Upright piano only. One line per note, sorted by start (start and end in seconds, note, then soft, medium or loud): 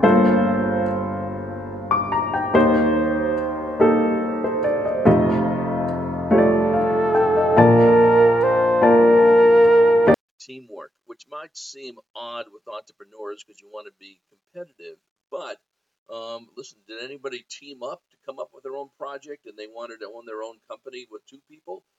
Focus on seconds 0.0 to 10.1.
0.03 2.51 G1 medium
0.03 2.51 G2 medium
0.03 0.10 A3 medium
0.03 0.82 F4 medium
0.03 0.83 A4 medium
0.03 0.83 C5 medium
0.09 0.86 A#3 medium
1.91 2.12 D6 medium
2.12 2.33 A#5 medium
2.34 2.74 G5 medium
2.54 5.02 D#2 medium
2.54 5.02 D#3 medium
2.54 3.34 A#3 medium
2.54 3.34 D#4 medium
2.54 3.34 G4 medium
2.54 3.34 C5 medium
3.80 4.59 A#3 medium
3.80 4.59 D#4 medium
3.80 4.60 G4 medium
3.80 4.60 A4 medium
4.44 4.64 C5 soft
4.64 4.84 D5 medium
4.85 5.05 D#5 soft
5.05 7.53 F1 medium
5.05 7.53 F2 medium
5.05 5.85 A3 medium
5.05 5.85 F4 medium
5.05 5.85 G4 medium
5.05 5.85 D#5 medium
6.31 7.10 A3 medium
6.31 7.10 F4 medium
6.31 7.10 G4 medium
6.31 6.38 C#5 medium
6.38 6.77 D5 medium
6.74 7.13 F5 soft
7.15 7.35 G5 soft
7.36 7.76 D#5 soft
7.56 10.03 A#1 medium
7.56 10.03 A#2 medium
7.56 8.35 A#3 medium
7.56 8.35 F4 medium
7.56 8.36 D5 medium
7.56 8.36 A5 medium
8.82 9.60 A#3 medium
8.82 9.60 F4 medium
8.82 9.61 D5 medium
8.82 9.61 A5 medium
10.07 10.14 D#2 medium
10.07 10.14 D#3 medium
10.07 10.14 A#3 medium
10.07 10.14 D#4 medium
10.07 10.14 G4 medium
10.07 10.14 D5 medium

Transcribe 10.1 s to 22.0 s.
teamwork which might seem odd with entrepreneurs because you want to be competitive but um, listen, did anybody team up to come up with their own project and they wanted to own their own company with two people?